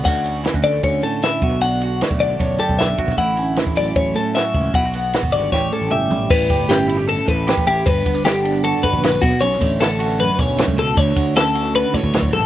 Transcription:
<<
  \new Staff \with { instrumentName = "Clean electric guitar" } { \time 4/4 \key d \major \tempo 4 = 154 fis''4 r8 d''8 cis''8 a'8 e''4 | fis''4 r8 d''8 cis''8 a'8 e''4 | fis''4 r8 d''8 cis''8 a'8 e''4 | fis''4 r8 d''8 cis''8 a'8 e''4 |
b'4 g'4 a'8 b'4 g'8 | b'4 g'4 a'8 b'4 fis'8 | cis''4 a'4 b'8 cis''4 a'8 | cis''4 a'4 b'8 cis''4 a'8 | }
  \new Staff \with { instrumentName = "Clean electric guitar" } { \time 4/4 \key d \major << { <d a cis' fis'>8 cis'8 e'16 fis'16 a4 cis'8 e'8 fis'8 | d'8 fis'8 a4 d'8 g'8 d'8 fis'8 | e'8 cis'8 e'8 a4 cis'8 fis'8 cis'8 | e'16 fis'16 b8 fis'8 g8 g'8 cis'8 g'8 g8~ |
g8 g'8 e'8 e'16 g'16 a'4 g'8 e'8 | r8 b16 d'16 b8 d'8 fis'4 b16 d'16 r8 | cis'8 a8 b16 cis'16 fis'4 cis'8 a8 r8 | r8 fis'8 cis'8 fis'8 a'2 | } \\ { d,4. d4 a,4 b,8~ | b,4 d4 fis,4. b,8 | a,4. fis4 a,4. | b,4. d8 a,4. e8 |
a,4 cis'4. a,4. | g,4 d4. d4 b,8~ | b,8 d4. fis,4. b,8 | d,4 d4. a,8 fis,8 g,8 | } >> }
  \new Staff \with { instrumentName = "Fingered electric bass" } { \clef bass \time 4/4 \key d \major d,4~ d,16 d,8. d,8 r4 b,,8~ | b,,4~ b,,16 b,,8. b,,8 r16 b,,8. b,,16 b,,16 | a,,4~ a,,16 a,,8. a,,8 r4 cis,8 | b,,4~ b,,16 gis,,8. a,,8 r16 a,,16 g,,8 a,,8 |
a,,8 g,,2 a,,8. a,,8. | g,,8 g,,2 g,,16 bes,,8. b,,16 r16 | b,,8 a,,2 b,,8. cis,8. | d,8 d,2 d,16 d,8. bes,,16 r16 | }
  \new DrumStaff \with { instrumentName = "Drums" } \drummode { \time 4/4 <cymc bd cymr>8 cymr8 <cymr sn>16 bd16 cymr8 <bd cymr>8 cymr8 <cymr sn>8 <bd cymr>8 | cymr8 cymr8 <cymr sn>16 bd16 cymr8 <bd cymr>8 cymr16 bd16 <cymr sn>8 <bd cymr>16 <bd sn>16 | <bd cymr>8 cymr8 <cymr sn>16 bd16 cymr8 <bd cymr>8 cymr8 <cymr sn>8 <bd cymr>8 | <bd cymr>8 cymr8 <cymr sn>16 bd16 cymr8 <bd sn>4 toml8 tomfh8 |
<cymc bd>8 <bd cymr>8 <cymr sn>8 cymr8 cymr8 <bd cymr>8 <cymr sn>16 bd16 cymr8 | <bd cymr>8 <bd cymr>8 <cymr sn>16 sn16 cymr8 cymr8 <bd cymr>16 bd16 <cymr sn>8 <bd cymr>8 | cymr16 sn16 <bd cymr>8 <cymr sn>8 cymr8 cymr8 <bd cymr>8 <cymr sn>16 bd16 cymr8 | <bd cymr>16 sn16 <bd cymr>8 <cymr sn>8 cymr8 cymr8 <bd cymr>16 bd16 <cymr sn>16 bd16 cymr8 | }
>>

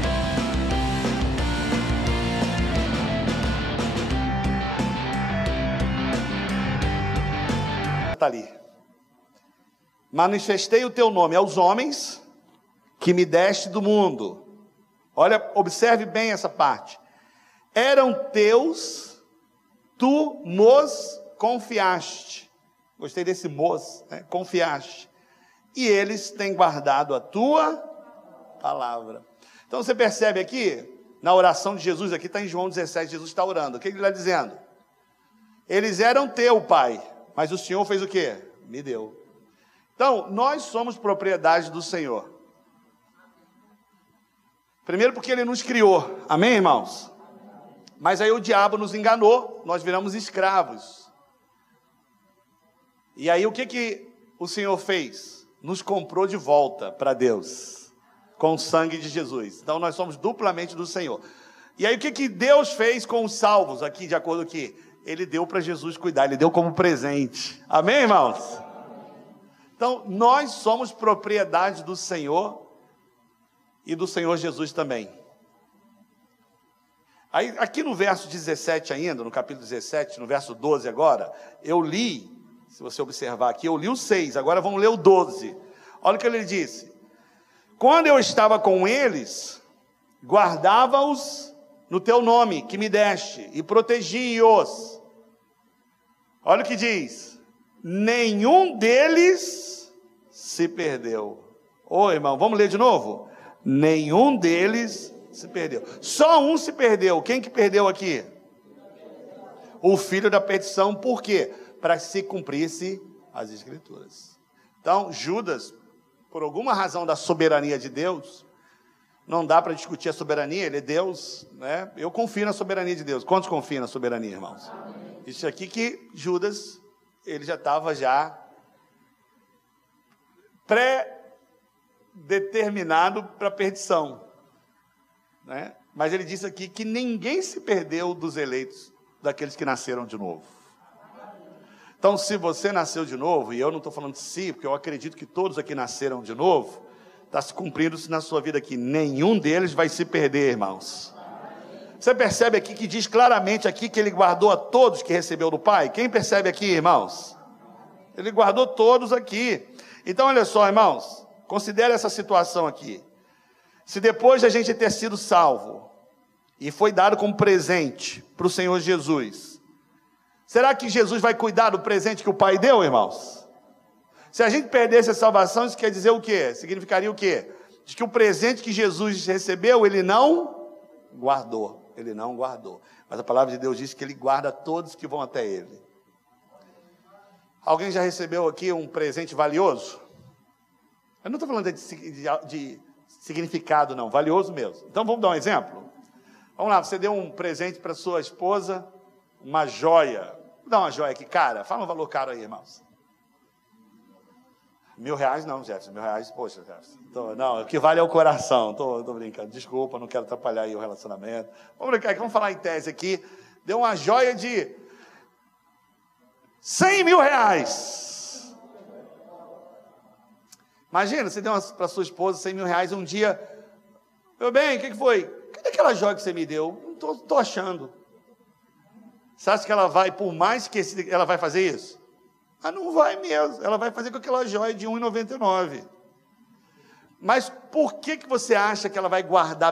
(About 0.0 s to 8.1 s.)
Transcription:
<<
  \new Staff \with { instrumentName = "Lead electric guitar" } { \time 4/4 \key c \mixolydian \tempo 4 = 177 <e' e''>2 <g' g''>4. r8 | <d' d''>2 <f' f''>8 <f' f''>4. | \tuplet 3/2 { <e' e''>8 <d' d''>8 <d' d''>8 } <e' e''>16 r16 <d' d''>4. r4 | <g' g''>4 <g' g''>8. <a' a''>4 <g' g''>8. <e' e''>8~ |
<e' e''>4 <c' c''>8. <e' e''>16 <d' d''>4 <c' c''>8. r16 | <g' g''>4 <g' g''>8. <a' a''>4 <g' g''>8. <e' e''>8 | }
  \new Staff \with { instrumentName = "Overdriven electric guitar" } { \clef bass \time 4/4 \key c \mixolydian <c g c' e' g' c''>2 <c g c' e' g' c''>2 | <bes, f bes d' f' bes'>2 <bes, f bes d' f' bes'>2 | <a, e a c' e' a'>2 <d, a, d a f'>2 | <c g c'>8 <c g>8 <c g>8 <c g c'>8 <c g>8 <c g c'>8 <c g>8 <c g>8 |
<c g c'>8 <c g>8 <c g>8 <c g c'>8 <c g>8 <c g c'>8 <c g>8 <c g>8 | <g, d g>8 <g, d>8 <g, d>8 <g, d g>8 <g, d>8 <g, d g>8 <g, d>8 <g, d>8 | }
  \new Staff \with { instrumentName = "Picked electric bass" } { \clef bass \time 4/4 \key c \mixolydian c,8 f,,8 c,4 c,8 c,8 c,8 g,,8 | bes,,8 d,8 bes,,4 bes,,8 bes,,8 bes,,8 f,8 | a,,8 d,8 e,,4 d,,8 d,,8 d,,8 d,,8 | c,8 c,8 c,8 c,8 c,8 c,8 c,8 g,,8 |
c,8 c,8 c,8 c,8 c,8 c,8 c,8 g,,8 | g,,8 g,,8 g,,8 g,,8 g,,8 g,,8 g,,8 d,,8 | }
  \new DrumStaff \with { instrumentName = "Drums" } \drummode { \time 4/4 <hho bd>4 <hho sn>8 bd8 <hho bd>4 <hho sn>8 bd8 | <hho bd>4 <hho sn>8 bd8 <hho bd>4 <hho sn>8 bd8 | <bd sn>8 sn8 r8 sn8 <bd sn>4 sn8 sn8 | <cymc bd>4 <cymc bd>4 <cymc sn>4 cymc4 |
<cymc bd>4 <cymc bd>4 <cymc sn>4 cymc4 | <cymc bd>4 <cymc bd>4 <cymc sn>4 cymc4 | }
>>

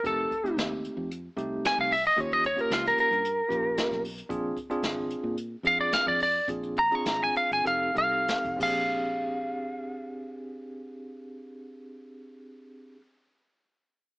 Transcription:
<<
  \new Staff \with { instrumentName = "Lead electric guitar" } { \time 4/4 \key bes \mixolydian \tempo 4 = 106 a'4 r2 aes''16 f''16 e''16 ees''16 | des''16 ees''16 des''16 bes'16 f'16 bes'16 bes'2 r8 | r2 r8 f''16 d''16 f''16 d''16 d''8 | r8 bes''16 des'''16 bes''16 aes''16 f''16 aes''16 f''8 f''4 f''8~ |
f''1~ | f''1 | }
  \new Staff \with { instrumentName = "Tine electric piano" } { \time 4/4 \key bes \mixolydian <a c' ees' g'>8 r16 <a c' ees' g'>4~ <a c' ees' g'>16 r8 <a c' ees' g'>4 r8 | <bes des' f' g'>8 r16 <bes des' f' g'>4~ <bes des' f' g'>16 r8 <bes des' f' g'>4 r8 | <c' d' f' aes'>8 r16 <c' d' f' aes'>4~ <c' d' f' aes'>16 r8 <c' d' f' aes'>4 r8 | <c' d' f' aes'>8 r16 <c' d' f' aes'>4~ <c' d' f' aes'>16 <c' ees' g' a'>8 <c' ees' g' a'>4 <c' d' g' aes'>8~ |
<c' d' g' aes'>1~ | <c' d' g' aes'>1 | }
  \new Staff \with { instrumentName = "Fingered electric bass" } { \clef bass \time 4/4 \key bes \mixolydian f,,8 r8 ees,8. f,8. c,8. c,8. | ees,4 des,8 r16 g,8. bes,,8. ces,8. | bes,,8 r8 aes,,8. bes,8. f,8. f,8. | bes,,4 aes,,8 r16 g,,16 f,,8 c,8. f,,16 bes,,8~ |
bes,,1~ | bes,,1 | }
  \new DrumStaff \with { instrumentName = "Drums" } \drummode { \time 4/4 <hh bd>8 <hh bd>16 hh16 <hh sn>8 hh8 hh8 hh8 <hh sn>16 bd16 hho8 | <hh bd>16 hh16 <hh bd>16 hh16 <hh sn>16 sn16 hh16 hh16 hh8 hh8 <hh sn>16 <hh bd sn>16 hho16 hh16 | <hh bd>8 <hh bd>16 hh16 <hh sn>8 hh8 hh8 hh8 <hh sn>16 bd16 hho8 | <hh bd>16 hh16 <hh bd>16 hh16 <hh sn>8 hh16 hh16 hh8 hh8 <hh sn>16 <hh bd>16 <cymc bd>8 |
r4 r4 r4 r4 | r4 r4 r4 r4 | }
>>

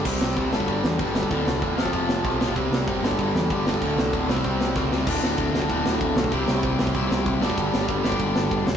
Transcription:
<<
  \new Staff \with { instrumentName = "Overdriven electric guitar" } { \clef bass \time 4/4 \key c \lydian \tempo 4 = 192 <c g c'>4 <c g c'>8 <g, d g>8 <g, d g>4 <g, d g>8 <g, d g>8 | <d, a, d>4 <d, a, d>8 <f, c f>8 <f, c f>4 <f, c f>8 <f, c f>8 | <c g c'>4 <c g c'>8 <g, d g>8 <g, d g>4 <g, d g>8 <g, d g>8 | <d, a, d>4 <d, a, d>8 <c g c'>8 <c g c'>4 <c g c'>8 <c g c'>8 |
<d, a, d a fis'>2 <d, a, d a fis'>2 | <c g c' e' g' c''>2 <c g c' e' g' c''>4. <g, d g b d' g'>8~ | <g, d g b d' g'>4. <g, d g b d' g'>2 r8 | }
  \new Staff \with { instrumentName = "Overdriven electric guitar" } { \clef bass \time 4/4 \key c \lydian <c g c'>4 <c g c'>8 <g, d g>8 <g, d g>4 <g, d g>8 <g, d g>8 | <d, a, d>4 <d, a, d>8 <f, c f>8 <f, c f>4 <f, c f>8 <f, c f>8 | <c g c'>4 <c g c'>8 <g, d g>8 <g, d g>4 <g, d g>8 <g, d g>8 | <d, a, d>4 <d, a, d>8 <c g c'>8 <c g c'>4 <c g c'>8 <c g c'>8 |
<d, a, d>4. <d, a, d>2~ <d, a, d>8 | <c g c'>4. <c g c'>2 <g, d g>8~ | <g, d g>4 <g, d g>2~ <g, d g>8 r8 | }
  \new Staff \with { instrumentName = "Picked electric bass" } { \clef bass \time 4/4 \key c \lydian c,8 c,8 c,8 g,,8 g,,8 e,8 g,,4 | d,,8 c,8 e,,8 f,,8 f,,4 b,,4 | c,8 c,8 fis,,8 g,,8 g,,8 e,8 g,,4 | d,,8 c,8 d,,8 c,8 c,4 cis,4 |
d,,8 d,,8 d,,8 d,,8 d,,8 d,,8 d,,8 b,,8 | c,8 c,8 c,8 c,8 c,8 c,8 c,8 g,,8 | g,,8 g,,8 g,,8 g,,8 g,,8 g,,8 g,,8 e,,8 | }
  \new DrumStaff \with { instrumentName = "Drums" } \drummode { \time 4/4 <cymc bd>8 sn8 <cymc bd>8 sn16 bd16 <cymc bd>8 sn8 <cymc bd>8 sn16 bd16 | <cymc bd>8 sn8 <cymc bd>8 sn16 bd16 <cymc bd>8 sn8 <cymc bd>8 sn16 bd16 | <cymc bd>8 sn8 <cymc bd>8 sn16 bd16 <cymc bd>8 sn8 <cymc bd>8 sn16 bd16 | <cymc bd>8 sn8 <cymc bd>8 sn16 bd16 <cymc bd>8 sn8 <bd sn>8 sn8 |
<cymc bd>8 sn8 <bd cymr>8 sn16 bd16 <bd cymr>8 sn8 <bd cymr>8 sn16 bd16 | <bd cymr>8 sn8 <bd cymr>8 sn16 bd16 <bd cymr>8 sn8 <bd cymr>8 sn16 bd16 | <bd cymr>8 sn8 <bd cymr>8 sn16 bd16 <bd cymr>8 sn8 <bd cymr>8 sn8 | }
>>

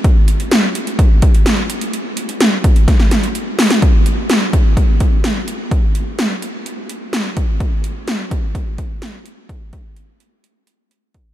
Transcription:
\new DrumStaff \with { instrumentName = "Drums" } \drummode { \time 4/4 \tempo 4 = 127 <hh bd>8 hh16 hh16 <hh sn>8 hh16 hh16 <hh bd>8 <hh bd>16 hh16 <hh sn>8 hh16 hh16 | hh8 hh16 hh16 <hh sn>8 <hh bd>16 hh16 <hh bd sn>16 sn16 <hh sn>16 hh16 hh8 <hho sn>16 <hh sn>16 | <hh bd>8 hh8 <hh sn>8 <hh bd>8 <hh bd>8 <hh bd>8 <hh sn>8 hh8 | <hh bd>8 hh8 <hh sn>8 hh8 hh8 hh8 <hh sn>8 <hh bd>8 |
<hh bd>8 hh8 <hh sn>8 <hh bd>8 <hh bd>8 <hh bd>8 <hh sn>8 hh8 | <hh bd>8 <hh bd>8 hh8 hh8 hh8 hh8 hh8 <hh bd>8 | }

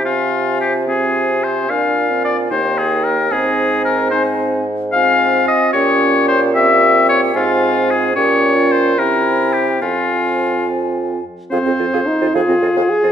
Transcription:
<<
  \new Staff \with { instrumentName = "Flute" } { \time 6/8 \key aes \lydian \tempo 4. = 74 aes''4. aes''4. | aes''4. g''4. | aes''4. aes''4 r8 | \key f \minor aes''4. g''4. |
g''4. aes''4. | g''4. g''4. | aes''2~ aes''8 r8 | f''16 aes'16 c''16 f''16 r16 c''16 f''16 aes'16 c''16 f''16 r16 c''16 | }
  \new Staff \with { instrumentName = "Oboe" } { \time 6/8 \key aes \lydian f'4 g'8 aes'4 c''8 | f''4 d''8 c''8 aes'8 bes'8 | aes'4 bes'8 c''8 r4 | \key f \minor f''4 ees''8 des''4 c''8 |
e''4 des''8 f'4 aes'8 | des''4 c''8 bes'4 g'8 | f'4. r4. | c''4. aes'4. | }
  \new Staff \with { instrumentName = "Clarinet" } { \time 6/8 \key aes \lydian f'4. f'4. | f'4. ees'4. | ees'4. ees'4 r8 | \key f \minor f'4. g'4. |
g'4. f'4. | g'8. f'8. e'4. | f'2~ f'8 r8 | aes'16 c'16 f'16 aes'16 r16 f'16 aes'16 c'16 f'16 aes'16 r16 f'16 | }
  \new Staff \with { instrumentName = "French horn" } { \time 6/8 \key aes \lydian c'4. c'4. | d'8. c'8. bes4. | c'4. c'4 r8 | \key f \minor c'4. des'4. |
c'4. c'4. | des'4. c'4. | c'2~ c'8 r8 | c'4 ees'8 f'4 aes'8 | }
  \new Staff \with { instrumentName = "Bassoon" } { \clef bass \time 6/8 \key aes \lydian c2. | bes,4. ees,4. | aes,2.~ | \key f \minor aes,4 r8 bes,4.~ |
bes,4. aes,4. | bes,4. c4. | f,2~ f,8 r8 | f,16 f,16 f,16 f,16 r16 f,16 f,16 f,16 f,16 f,16 r16 f,16 | }
>>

